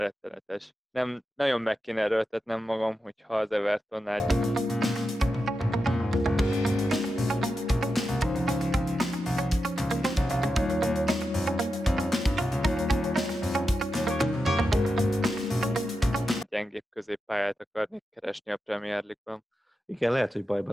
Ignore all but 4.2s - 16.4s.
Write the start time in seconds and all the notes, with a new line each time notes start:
Already playing: A4 C5 D#5 F5
4.28 A#1 G#3 A#3 C#4 F4 A#4, kick, closed hi-hat
4.43 muted clean electric guitar stroke, closed hi-hat
4.56 A#3, closed hi-hat
4.69 A#2, closed hi-hat
4.82 A#2 D#4, snare
4.96 muted clean electric guitar stroke, snare, closed hi-hat
5.09 closed hi-hat
5.21 A#1 C#4, kick, closed hi-hat
5.34 high tom
5.48 C#4
5.60 A#1, muted clean electric guitar stroke, mid tom
5.74 A#3, mid tom
5.86 A#2 C#4, mid tom
6.00 G#2
6.13 G#3 C#4 F4 A#4, muted clean electric guitar stroke, floor tom
6.25 F#1 G#3, floor tom
6.38 G#1 G#3 C#4 F#4 A#4, kick, crash
6.52 muted clean electric guitar stroke, closed hi-hat
6.65 G#1 A#3, closed hi-hat
6.79 closed hi-hat
6.91 D#4, snare, clap
7.04 muted clean electric guitar stroke, closed hi-hat
7.17 A#1, open hi-hat
7.30 C#4, closed hi-hat
7.43 A#3, closed hi-hat
7.57 closed hi-hat
7.69 A#1, muted clean electric guitar stroke, kick, clap, closed hi-hat
7.83 C#4, closed hi-hat
7.96 snare, clap
8.08 C2, closed hi-hat
8.21 C#2 F3 C#4 D#4 C5, kick, closed hi-hat
8.34 C2, closed hi-hat
8.47 C#2 C#4, closed hi-hat
8.61 muted clean electric guitar stroke, closed hi-hat
8.74 C#2 C4, kick, closed hi-hat
8.87 closed hi-hat
9.00 D#4, snare, clap
9.13 muted clean electric guitar stroke, closed hi-hat
9.26 C2, open hi-hat
9.38 C#4, closed hi-hat
9.51 kick, closed hi-hat
9.65 C#4, closed hi-hat
9.78 C#2, muted clean electric guitar stroke, clap, closed hi-hat
9.91 A#3, closed hi-hat
10.04 C4, snare, clap
10.16 C2 C#5, kick, closed hi-hat
10.30 C2 F5, muted clean electric guitar stroke, closed hi-hat
10.43 C#2 G#3 C#5, closed hi-hat
10.56 D#2 G3 D#4 F4 C#5, kick, closed hi-hat
10.70 muted clean electric guitar stroke, closed hi-hat
10.82 D#2 A#3, closed hi-hat
10.96 closed hi-hat
11.08 D#4, snare, clap
11.20 muted clean electric guitar stroke, closed hi-hat
11.34 F2, open hi-hat
11.47 C#4, closed hi-hat
11.59 A#3, closed hi-hat
11.73 closed hi-hat
11.86 F2, muted clean electric guitar stroke, kick, clap, closed hi-hat
11.98 C#4, closed hi-hat
12.13 snare, clap
12.25 G2, kick, closed hi-hat
12.38 C2 F4, closed hi-hat
12.52 C#2, closed hi-hat
12.63 D#2 G3 D#4 F4 C#5, kick, closed hi-hat
12.77 muted clean electric guitar stroke, closed hi-hat
12.90 D#2 C#4, kick, closed hi-hat
13.04 closed hi-hat
13.16 D#4, snare, clap
13.29 muted clean electric guitar stroke, snare, closed hi-hat
13.42 F2, open hi-hat
13.55 C#4, closed hi-hat
13.68 kick, closed hi-hat
13.81 C#4, closed hi-hat
13.94 D#2, muted clean electric guitar stroke, snare, clap, closed hi-hat
14.07 A#3 G4 C#5, closed hi-hat
14.20 D#3 C#4, clap, high tom
14.33 C3
14.46 A#3 G4 C#5, muted clean electric guitar stroke, mid tom
14.59 G1 A#3, floor tom
14.72 G#1 G#3 C#4 F#4 A#4, kick, closed hi-hat
14.85 muted clean electric guitar stroke, closed hi-hat
14.98 G#1 A#3, closed hi-hat
15.13 closed hi-hat
15.24 D#4, snare, clap
15.37 muted clean electric guitar stroke, snare, closed hi-hat
15.50 A#1, open hi-hat
15.63 C#4, closed hi-hat
15.76 A#3, closed hi-hat
15.89 closed hi-hat
16.02 A#1, muted clean electric guitar stroke, kick, clap, closed hi-hat
16.14 C#4, closed hi-hat
16.29 snare, clap